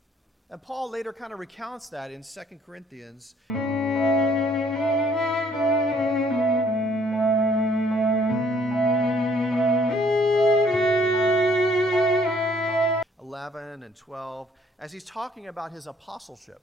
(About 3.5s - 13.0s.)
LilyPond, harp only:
\new Staff \with { instrumentName = "Harp" } { \time 3/4 \key a \major \tempo 4 = 75 <gis, b' b''>8 <b' e'' b''>4 <b' e'' b''>4 <b' e'' b''>8 | a,8 <cis'' e'' a''>4 <cis'' e'' a''>4 <cis'' e'' a''>8 | b,8 <d'' e'' gis''>4 <d'' e'' gis''>4 <d'' e'' gis''>8 | a,8 <cis'' e'' a''>4 <cis'' e'' a''>4 <cis'' e'' a''>8 | }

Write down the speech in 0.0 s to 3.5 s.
And Paul later kind of recounts that in 2 Corinthians